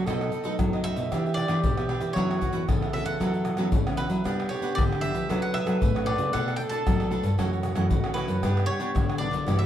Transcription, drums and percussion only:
0.07 pandeiro medium
0.07 tamborim medium
0.07 shaker medium
0.07 surdo medium
0.21 pandeiro soft
0.21 tamborim medium
0.21 shaker soft
0.32 pandeiro medium
0.32 shaker medium
0.44 pandeiro medium
0.44 shaker medium
0.59 pandeiro medium
0.59 tamborim medium
0.59 shaker medium
0.59 surdo loud
0.73 pandeiro soft
0.73 tamborim medium
0.73 shaker soft
0.84 pandeiro medium
0.84 shaker medium
0.96 pandeiro medium
0.96 shaker medium
1.12 pandeiro medium
1.12 tamborim medium
1.12 shaker medium
1.12 surdo medium
1.26 pandeiro soft
1.26 shaker soft
1.37 pandeiro medium
1.37 tamborim medium
1.37 shaker medium
1.48 pandeiro medium
1.48 tamborim medium
1.48 shaker medium
1.64 pandeiro medium
1.64 shaker medium
1.64 surdo loud
1.78 pandeiro soft
1.78 tamborim medium
1.78 shaker soft
1.89 pandeiro medium
1.89 tamborim medium
2.01 pandeiro medium
2.01 shaker medium
2.16 pandeiro medium
2.16 tamborim medium
2.16 shaker medium
2.16 surdo medium
2.31 pandeiro soft
2.31 tamborim medium
2.31 shaker soft
2.42 pandeiro medium
2.42 shaker medium
2.42 surdo medium
2.53 pandeiro medium
2.53 shaker medium
2.69 pandeiro medium
2.69 tamborim medium
2.69 shaker medium
2.69 surdo loud
2.82 pandeiro soft
2.82 tamborim medium
2.82 shaker soft
2.94 pandeiro medium
3.05 pandeiro medium
3.05 shaker medium
3.21 pandeiro medium
3.21 tamborim medium
3.21 shaker medium
3.21 surdo medium
3.34 pandeiro soft
3.34 shaker soft
3.45 pandeiro medium
3.45 tamborim medium
3.45 shaker medium
3.57 pandeiro medium
3.57 tamborim medium
3.57 shaker medium
3.72 pandeiro medium
3.72 shaker medium
3.72 surdo loud
3.87 pandeiro soft
3.87 tamborim medium
3.87 shaker soft
3.98 pandeiro soft
3.98 tamborim medium
3.98 shaker medium
4.10 pandeiro medium
4.10 shaker medium
4.25 pandeiro medium
4.25 tamborim medium
4.25 shaker medium
4.25 surdo medium
4.40 pandeiro soft
4.40 tamborim medium
4.40 shaker soft
4.51 pandeiro medium
4.62 pandeiro medium
4.62 shaker medium
4.78 pandeiro medium
4.78 tamborim medium
4.78 shaker medium
4.78 surdo loud
4.93 pandeiro soft
4.93 tamborim medium
4.93 shaker soft
5.03 pandeiro medium
5.03 shaker medium
5.15 pandeiro medium
5.15 shaker medium
5.30 pandeiro medium
5.30 tamborim medium
5.30 shaker medium
5.30 surdo medium
5.44 pandeiro soft
5.44 shaker soft
5.55 pandeiro medium
5.55 tamborim medium
5.67 pandeiro medium
5.67 tamborim medium
5.67 shaker medium
5.82 pandeiro medium
5.82 shaker medium
5.82 surdo loud
5.96 pandeiro soft
5.96 tamborim medium
5.96 shaker soft
6.07 pandeiro medium
6.07 tamborim medium
6.18 pandeiro medium
6.18 shaker medium
6.34 pandeiro medium
6.34 tamborim medium
6.34 shaker medium
6.34 surdo medium
6.48 pandeiro soft
6.48 tamborim medium
6.48 shaker soft
6.59 pandeiro medium
6.59 shaker medium
6.72 pandeiro medium
6.72 shaker medium
6.87 pandeiro medium
6.87 tamborim medium
6.87 shaker medium
6.87 surdo loud
7.00 pandeiro soft
7.00 tamborim medium
7.00 shaker soft
7.12 pandeiro medium
7.12 shaker medium
7.24 pandeiro medium
7.24 shaker medium
7.39 pandeiro medium
7.39 tamborim medium
7.39 shaker medium
7.39 surdo medium
7.53 pandeiro soft
7.53 shaker soft
7.63 pandeiro medium
7.63 tamborim medium
7.63 shaker medium
7.76 pandeiro medium
7.76 tamborim medium
7.76 shaker medium
7.90 pandeiro medium
7.90 shaker medium
7.90 surdo loud
8.04 pandeiro soft
8.04 tamborim medium
8.04 shaker soft
8.16 pandeiro soft
8.16 tamborim medium
8.16 shaker medium
8.28 pandeiro medium
8.28 shaker medium
8.43 pandeiro medium
8.43 tamborim medium
8.43 shaker medium
8.43 surdo medium
8.57 pandeiro soft
8.57 tamborim medium
8.57 shaker soft
8.68 pandeiro medium
8.80 pandeiro medium
8.80 shaker medium
8.96 pandeiro medium
8.96 tamborim medium
8.96 shaker medium
8.96 surdo loud
9.09 pandeiro soft
9.09 tamborim medium
9.09 shaker soft
9.21 pandeiro medium
9.33 pandeiro medium
9.33 shaker medium
9.48 pandeiro medium
9.48 tamborim medium
9.48 shaker medium
9.48 surdo medium
9.61 pandeiro soft
9.61 shaker soft

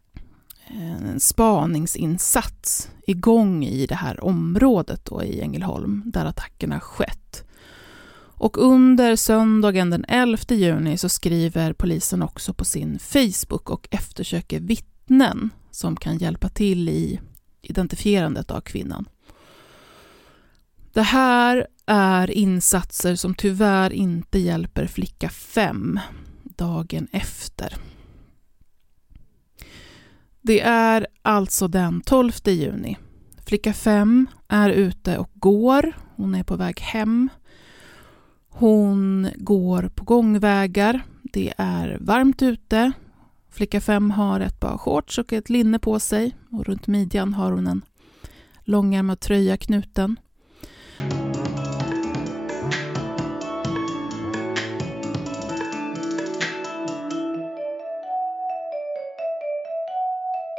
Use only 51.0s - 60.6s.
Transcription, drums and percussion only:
51.11 kick loud
51.11 closed hi-hat medium
51.34 closed hi-hat medium
51.45 kick loud
51.57 closed hi-hat medium
51.65 closed hi-hat medium
51.72 closed hi-hat medium
51.80 kick loud
51.80 closed hi-hat medium
51.88 cross-stick medium
51.88 closed hi-hat medium
51.95 closed hi-hat soft
52.03 closed hi-hat loud
52.15 kick loud
52.26 closed hi-hat medium
52.49 cross-stick medium
52.49 open hi-hat medium
52.72 clap loud
52.72 closed hi-hat medium
52.95 kick loud
52.95 closed hi-hat medium
53.18 kick loud
53.18 closed hi-hat medium
53.41 closed hi-hat medium
53.65 kick loud
53.65 closed hi-hat medium
53.76 cross-stick medium
53.88 closed hi-hat loud
54.11 closed hi-hat medium
54.34 cross-stick medium
54.34 closed hi-hat medium
54.57 clap loud
54.57 closed hi-hat medium
54.80 kick loud
54.80 closed hi-hat medium
55.03 closed hi-hat medium
55.15 kick loud
55.26 closed hi-hat medium
55.34 closed hi-hat medium
55.42 closed hi-hat medium
55.49 closed hi-hat medium
55.57 cross-stick medium
55.57 closed hi-hat medium
55.65 closed hi-hat soft
55.72 closed hi-hat medium
55.95 closed hi-hat medium
56.03 closed hi-hat medium
56.11 closed hi-hat medium
56.18 cross-stick medium
56.18 closed hi-hat medium
56.18 open hi-hat medium
56.26 closed hi-hat medium
56.34 closed hi-hat medium
56.41 clap loud
56.41 closed hi-hat medium
56.64 closed hi-hat medium
56.88 closed hi-hat medium
57.11 closed hi-hat medium

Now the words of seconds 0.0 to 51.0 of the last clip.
en spaningsinsats igång i det här området då i Ängelholm där attackerna skett. Och under söndagen den 11 juni så skriver polisen också på sin Facebook och eftersöker vittnen som kan hjälpa till i identifierandet av kvinnan. Det här är insatser som tyvärr inte hjälper flicka 5 dagen efter. Det är alltså den 12 juni. Flicka 5 är ute och går. Hon är på väg hem. Hon går på gångvägar. Det är varmt ute. Flicka 5 har ett par shorts och ett linne på sig och runt midjan har hon en långärmad tröja knuten.